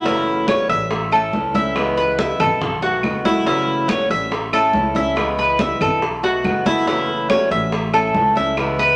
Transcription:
Already playing: F#1
0.05 C#3 E3 A3 C#4 E4 F#4, high bongo, high conga
0.27 high bongo, high conga
0.48 E3 A3 C#4 F#4 C#5, high bongo, high conga, claves
0.69 A1 E5, high bongo, high conga
0.91 muted steel-string acoustic guitar stroke, high bongo, high conga
1.12 A3 C#4 E4 A4, high conga, claves
1.33 C#2 E3 A3 C#4 E4, high bongo, low bongo, high conga
1.54 A3 C#4 E4 E5, high bongo, high conga
1.76 C#3 E3 G#3 B3 E4, high bongo, high conga, claves
1.97 B4, high bongo, high conga
2.19 E3 G#3 B3 E4 E5, high bongo, high conga
2.39 B1 A4, high bongo, high conga, low conga, claves
2.61 muted steel-string acoustic guitar stroke, high bongo, high conga, low conga
2.82 D#3 A3 B3 F#4, high conga
3.03 F#1 D#3 A3 B3 F#4, high bongo, low bongo, high conga, claves
3.25 D#3 A3 B3 E4 F#4, high bongo, high conga
3.46 C#3 E3 A3 C#4 E4 F#4, high bongo, high conga
3.68 high bongo, high conga
3.89 E3 A3 C#4 F#4 C#5, high bongo, high conga, claves
4.10 A1 E5, high bongo, high conga
4.31 muted steel-string acoustic guitar stroke, high bongo, high conga
4.53 A3 C#4 E4 A4, high conga, claves
4.74 C#2 E3 A3 C#4 E4, high bongo, low bongo, high conga
4.95 A3 C#4 E4 E5, high bongo, high conga
5.16 C#3 E3 G#3 B3 E4, high bongo, high conga, claves
5.38 B4, high bongo, high conga
5.59 E3 B3 E4 E5, high bongo, high conga
5.80 B1 A4, high bongo, high conga, low conga, claves
6.02 muted steel-string acoustic guitar stroke, high bongo, high conga
6.23 D#3 A3 B3 F#4, high conga
6.44 F#1 D#3 A3 B3 F#4, high bongo, low bongo, high conga, claves
6.65 D#3 A3 B3 E4 F#4, high bongo, high conga
6.87 C#3 E3 A3 C#4 E4 F#4, high bongo, high conga
7.09 high bongo, high conga
7.29 E3 A3 C#4 F#4 C#5, high bongo, high conga, claves
7.50 A1 E5, high bongo, high conga
7.72 muted steel-string acoustic guitar stroke, high bongo, high conga
7.93 A3 C#4 E4 A4, high conga, claves
8.14 C#2 E3 A3 C#4 E4, high bongo, low bongo, high conga
8.35 A3 C#4 E4 E5, high bongo, high conga
8.57 C#3 E3 G#3 B3 E4, high bongo, high conga, claves
8.79 B4, high bongo, high conga

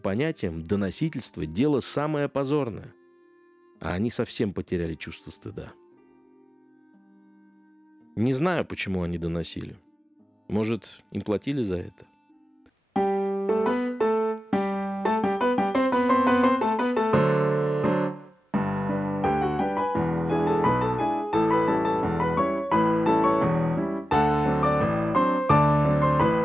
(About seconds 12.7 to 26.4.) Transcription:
12.96 G3 G4 G5
13.49 A3 A4 A5
13.66 B3 B4 B5
14.00 A3 A4 A5
14.53 G3 G4 G5
15.05 A3 A4 A5
15.23 G3 G4 G5
15.41 B3 B4 B5
15.58 G3 G4 G5
15.75 C4 C5 C6
15.92 B3 B4 B5
16.09 C4 C5 C6
16.27 B3 B4 B5
16.43 C4 C5 C6
16.61 A3 A4 A5
16.79 B3 B4 B5
16.96 A3 A4 A5
17.13 D3 F#3 D4 C5
17.84 D3 F#3 D4 C5
18.54 G1 G2
18.89 G3 D4 B4
19.24 D2 D3 G4 G5
19.41 F#4 F#5
19.59 G3 D4 G4 B4 G5
19.77 B4 G#5 B5
19.95 E1 E2
20.29 G#3 D4 E4 G#4 G#5
20.47 A4 A5
20.64 B1 B2 B4 B5
20.81 A4 A5
20.98 G#3 D4 E4 G#4 G#5
21.33 A1 A2 A4 A5
21.51 B4 B5
21.68 G3 C#4 E4 A4 A5
21.85 A4 A5
22.03 E1 E2
22.20 B4 B5
22.37 G3 C#4 E4 C#5 C#6
22.71 A1 A2 B4 B5
23.06 G3 C#4 E4 A4 A5
23.24 C#5 C#6
23.41 E1 E2
23.77 G3 C#4 E4
24.11 D2 D3 A4 F#5 A5
24.45 F#3 C4 D4
24.63 D5 D6
24.81 A1 A2
25.15 F#3 C4 D4 C5 C6
25.49 D2 D3 D5 A5 D6
25.84 F#3 C4 D4
26.02 C5 C6
26.20 A1 A2 B4 B5

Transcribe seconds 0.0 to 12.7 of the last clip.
понятиям доносительство– дело самое позорное. А они совсем потеряли чувство стыда. Не знаю, почему они доносили. Может, им платили за это.